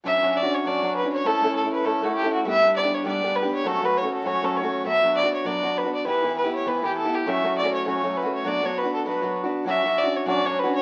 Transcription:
X:1
M:4/4
L:1/16
Q:"Swing" 1/4=200
K:D
V:1 name="Fiddle"
e3- e/2 e/2 d2 c2 d4 B2 c2 | A4 A2 B2 A2 F2 G2 F2 | e4 d2 c2 d4 B2 c2 | A2 B2 c2 A2 c2 A2 c4 |
e4 d2 c2 d4 B2 d2 | B4 B2 c2 B2 G2 A2 G2 | e4 d2 c2 c4 B2 c2 | d2 c2 B2 A2 B6 z2 |
e4 d2 c2 d2 c2 B2 c2 |]
V:2 name="Steel-string acoustic guitar"
[F,CDF]2 [F,CDF]3 [CDF]3 [F,CDF]2 [F,CDF]3 [CDF]3 | [A,CEA]2 [A,CEA]3 [A,CEA]3 [A,CEA]2 [A,CEA]3 [A,CEA]3 | [G,B,DG]2 [G,B,DG]3 [G,B,DG]3 [G,B,DG]2 [G,B,DG]3 [G,B,DG]3 | [F,A,CF]2 [F,A,CF]3 [F,A,CF]3 [F,A,CF]2 [F,A,CF]3 [F,A,CF]3 |
[F,B,DF]2 [F,B,DF]3 [B,DF]3 [F,B,DF]2 [F,B,DF]3 [B,DF]3 | [E,B,EG]2 [E,B,EG]3 [B,EG]3 [E,B,EG]2 [E,B,EG]3 [B,EG]3 | [F,A,CF]2 [F,A,CF]3 [F,A,CF]3 [F,A,CF]2 [F,A,CF]3 [F,A,CF]3 | [F,B,DF]2 [F,B,DF]3 [B,DF]3 [F,B,DF]2 [F,B,DF]3 [B,DF]3 |
[F,CDF]2 [F,CDF]3 [CDF]3 [F,CDF]2 [F,CDF]3 [CDF]3 |]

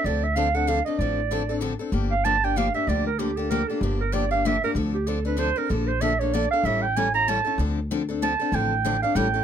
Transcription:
X:1
M:3/4
L:1/8
Q:"Swing" 1/4=191
K:Dm
V:1 name="Clarinet"
d e f ^f =f _e | d4 z2 | z f a g f e | d B G A B A |
G B d f e B | z G A =B c _B | A c e ^c d f | e g ^g b a2 |
z4 a2 | g3 f g2 |]
V:2 name="Steel-string acoustic guitar"
[D,F,CDA] z [D,F,CDA] [CDA] [D,F,CDA] [CDA] | [D,F,CDA] z [D,F,CDA] [CDA] [D,F,CDA] [CDA] | [D,F,B,DG] z [D,F,B,DG] [B,DG] [D,F,B,DG] [B,DG] | [D,F,B,DG] z [D,F,B,DG] [B,DG] [D,F,B,DG] [B,DG] |
[D,F,B,DG] z [D,F,B,DG] [B,DG] [D,F,B,DG] [B,DG] | [D,F,CDA] z [D,F,CDA] [CDA] [D,F,CDA] [CDA] | [D,F,B,DA] z [D,F,B,DA] [B,DA] [D,F,B,DA] [B,DA] | [E,G,^CEA] z [E,G,CEA] [CEA] [E,G,CEA] [CEA] |
[D,F,CDA] z [D,F,CDA] [CDA] [D,F,CDA] [CDA] | [D,F,CDA] z [D,F,CDA] [CDA] [E,G,^CEA] [CEA] |]
V:3 name="Upright bass" clef=bass
D,,6 | A,,,6 | G,,,6 | D,,6 |
G,,,6 | D,,6 | B,,,6 | A,,,6 |
D,,6 | A,,,4 A,,,2 |]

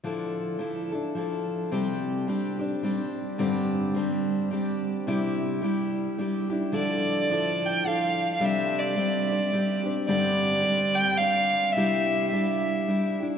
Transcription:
X:1
M:3/4
L:1/16
Q:"Swing" 1/4=108
K:Dm
V:1 name="Fiddle"
z12 | z12 | z12 | z12 |
d6 g2 f3 f | e2 d8 z2 | d6 g2 f4 | e4 e6 z2 |]
V:2 name="Steel-string acoustic guitar"
[D,F,DEA]4 [F,DEA]2 [DEA]2 [F,DEA]4 | [C,G,CDG]4 [G,CDG]2 [CDG]2 [G,CDG]4 | [G,,D,G,CDG]4 [G,CDG]4 [G,CDG]4 | [C,G,DEG]4 [G,DEG]4 [G,DEG]2 [DEG]2 |
[D,F,DEA]4 [F,DEA]4 [F,DA]4 | [C,G,CDG]4 [G,CDG]2 [CDG]2 [G,CDG]2 [CDG]2 | [G,,D,G,CDG]4 [G,CDG]4 [G,CDG]4 | [C,G,DEG]4 [G,DEG]4 [G,DEG]2 [DEG]2 |]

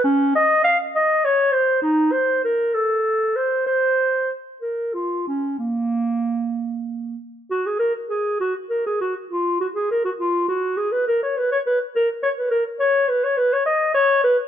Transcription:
X:1
M:12/8
L:1/16
Q:3/8=67
K:Bbm
V:1 name="Clarinet"
D2 e2 f2 e2 d2 c2 E2 c2 B2 =A4 c2 | c4 z2 B2 F2 D2 B,8- B,2 z2 | [K:Dbmix] G A B2 A2 G2 B A G2 F2 G A B G F2 G2 A c | B d c d c2 B2 d c B2 d2 c d c d e2 d2 c2 |]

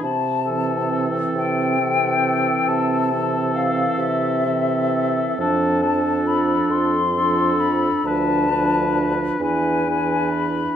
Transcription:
X:1
M:12/8
L:1/8
Q:3/8=45
K:Am
V:1 name="Flute"
a2 z g3 a2 f e3 | a2 b c'2 b a2 z ^g2 b |]
V:2 name="Oboe"
z A3 A3 A3 A2 | A A3 A2 B B2 B B2 |]
V:3 name="Clarinet"
z C3 C3 C3 C2 | D D3 D2 D D2 D D2 |]
V:4 name="French horn" clef=bass
z E,3 E,3 E,3 E,2 | F, F,3 F,2 F, F,2 E, E,2 |]
V:5 name="Bassoon" clef=bass
C,3 C,3 C,3 C,3 | F,,3 F,,3 D,,3 E,,3 |]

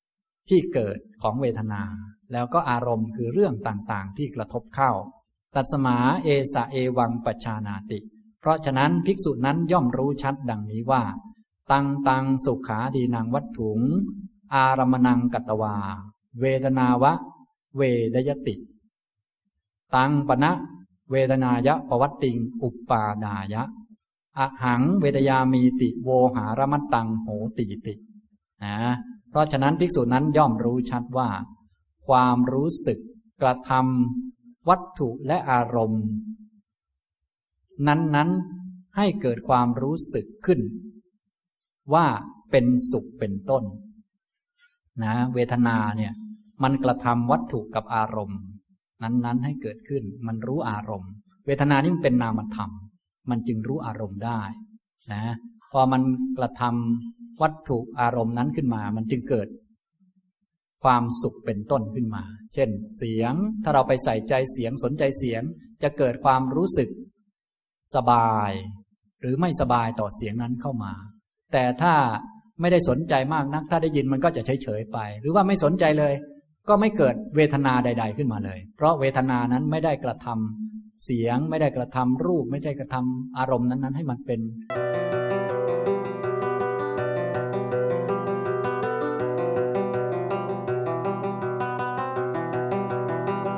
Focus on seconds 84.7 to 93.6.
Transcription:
X:1
M:4/4
L:1/16
Q:1/4=81
K:C
V:1 name="Clarinet"
d4 B2 G6 d2 z2 | B2 G4 A2 B4 z4 | z16 |]
V:2 name="Kora" clef=bass
B,, F, B,, G, B,, F, G, G, B,, B, B, D B,, F, B,, G, | B,, F, G, G, B,, B, B, D B,, F, B,, G, B,, F, G, G, | B,, E, G, G, B,, B, B, C B,, E, B,, G, B,, E, G, G, |]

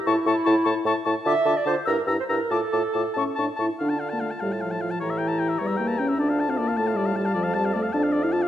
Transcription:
X:1
M:6/8
L:1/16
Q:3/8=101
K:Dm
V:1 name="Flute"
^c'2 c'2 c'2 c'2 c'2 c'2 | d'2 d'2 d'2 e'2 e'2 e'2 | d'2 d'2 d'2 ^c'2 c'2 c'2 | a12 |
b12 | a12- | a12 |]
V:2 name="Oboe"
a2 a2 a2 a2 a2 a2 | a2 a2 a2 b2 b2 b2 | a2 a2 a2 a2 a2 a2 | f a f a f a f a f a f a |
^c e g a g e c e g a g e | d f a f d f a f d f a f | d f a f d f a f d f a f |]
V:3 name="Clarinet"
E8- E2 z2 | e3 d c2 B3 c B2 | A8- A2 z2 | F12 |
G12 | F12 | A12 |]
V:4 name="French horn"
E2 E2 E2 E2 E2 E2 | F2 F2 F2 E2 E2 E2 | F2 F2 F2 ^C2 D2 E2 | D3 B, A,2 G,2 F,2 F,2 |
E,6 G,2 B,2 ^C2 | D3 C B,2 A,2 G,2 G,2 | F,2 G,2 A,2 D3 E F2 |]
V:5 name="Bassoon" clef=bass
A,,2 A,,2 A,,2 A,,2 A,,2 A,,2 | D,2 D,2 D,2 G,,2 G,,2 G,,2 | A,,2 A,,2 A,,2 A,,2 A,,2 A,,2 | D,6 A,,6 |
A,,6 E,,6 | D,,6 A,,6 | F,,6 F,,6 |]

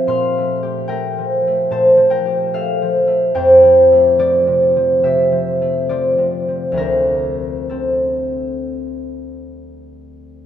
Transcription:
X:1
M:4/4
L:1/8
Q:1/4=71
K:Gm
V:1 name="Harp"
[GABdfbc']2 [Bg]2 [ca] [Bg] [Af]2 | [cg]2 [Fd]2 [G=e]2 [Fd]2 | [DB]2 [CA]6 |]
V:2 name="Harp" clef=bass
(3[B,,F,B,C] A, G (3A, F, A, (3B,, F, G (3A, F, A, | (3F,, F, A, (3F, C, F, (3C, F, A, (3F, C, F, | [D,,F,A,C]8 |]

